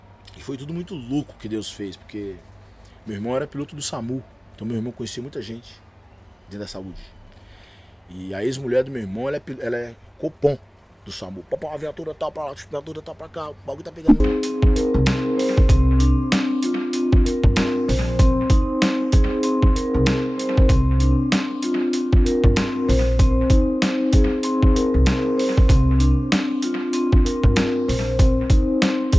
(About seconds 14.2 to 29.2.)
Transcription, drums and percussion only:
14.43 closed hi-hat medium
14.62 kick medium
14.76 closed hi-hat medium
15.06 snare loud
15.06 closed hi-hat medium
15.39 open hi-hat medium
15.57 kick loud
15.69 kick loud
15.69 closed hi-hat loud
16.00 closed hi-hat medium
16.32 snare loud
16.32 closed hi-hat medium
16.63 closed hi-hat medium
16.93 closed hi-hat medium
17.12 kick medium
17.26 closed hi-hat medium
17.44 kick loud
17.56 snare loud
17.56 closed hi-hat loud
17.89 open hi-hat medium
18.19 kick loud
18.19 closed hi-hat loud
18.50 kick loud
18.50 closed hi-hat medium
18.82 snare loud
18.82 closed hi-hat medium
19.12 kick loud
19.12 closed hi-hat medium
19.43 closed hi-hat medium
19.63 kick medium
19.76 closed hi-hat medium
20.06 snare loud
20.06 closed hi-hat medium
20.39 closed hi-hat medium
20.57 kick loud
20.69 kick loud
20.69 closed hi-hat loud
21.00 closed hi-hat medium
21.32 snare loud
21.32 closed hi-hat medium
21.62 closed hi-hat medium
21.93 closed hi-hat medium
22.13 kick medium
22.26 closed hi-hat medium
22.44 kick loud
22.56 snare loud
22.56 closed hi-hat loud
22.89 open hi-hat medium
23.19 kick loud
23.19 closed hi-hat loud
23.50 kick medium
23.50 closed hi-hat medium
23.82 snare loud
23.82 closed hi-hat medium
24.13 kick medium
24.13 closed hi-hat medium
24.43 closed hi-hat medium
24.63 kick medium
24.76 closed hi-hat medium
25.06 snare loud
25.06 closed hi-hat medium
25.39 open hi-hat medium
25.57 kick loud
25.69 kick loud
25.69 closed hi-hat loud
26.00 closed hi-hat medium
26.32 snare loud
26.32 closed hi-hat medium
26.62 closed hi-hat medium
26.93 closed hi-hat medium
27.12 kick medium
27.26 closed hi-hat medium
27.44 kick loud
27.56 snare loud
27.56 closed hi-hat medium
27.89 open hi-hat medium
28.19 kick loud
28.19 closed hi-hat loud
28.50 kick medium
28.50 closed hi-hat medium
28.82 snare loud
28.82 closed hi-hat medium
29.12 kick loud
29.12 closed hi-hat medium

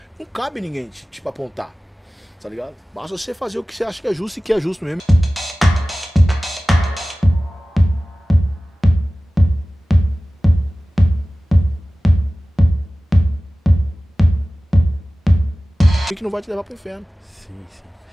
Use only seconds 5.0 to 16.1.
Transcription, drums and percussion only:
5.09 kick loud
5.09 closed hi-hat medium
5.23 closed hi-hat soft
5.36 open hi-hat loud
5.50 closed hi-hat soft
5.62 kick loud
5.62 clap loud
5.62 closed hi-hat medium
5.76 closed hi-hat soft
5.89 open hi-hat medium
6.03 closed hi-hat soft
6.16 kick loud
6.16 closed hi-hat medium
6.30 clap soft
6.30 closed hi-hat soft
6.43 open hi-hat loud
6.57 closed hi-hat soft
6.69 kick loud
6.69 clap loud
6.69 closed hi-hat medium
6.84 closed hi-hat soft
6.97 open hi-hat medium
7.10 closed hi-hat soft
7.23 kick loud
7.23 crash medium
7.77 kick loud
8.30 kick loud
8.84 kick loud
9.37 kick loud
9.91 kick loud
10.44 kick loud
10.98 kick loud
11.51 kick loud
12.05 kick loud
12.59 kick loud
13.12 kick loud
13.66 kick loud
14.20 kick loud
14.73 kick loud
15.27 kick loud
15.80 kick loud
15.80 closed hi-hat medium
15.80 crash loud
15.94 closed hi-hat soft
16.07 open hi-hat loud

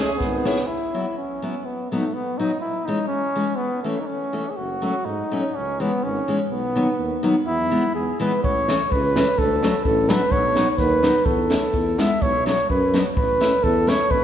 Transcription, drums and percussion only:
0.21 kick soft
0.21 snare soft
0.46 snare medium
0.56 snare medium
8.44 kick medium
8.69 snare medium
8.92 kick medium
9.16 snare medium
9.39 kick medium
9.63 snare medium
9.85 kick medium
10.09 snare medium
10.32 kick medium
10.56 snare medium
10.78 kick medium
10.78 snare soft
11.03 snare medium
11.26 kick medium
11.51 snare medium
11.74 kick soft
11.98 snare medium
12.22 kick medium
12.47 snare medium
12.70 kick soft
12.94 snare medium
13.17 kick medium
13.42 snare medium
13.64 kick medium
13.89 snare medium
14.11 kick medium

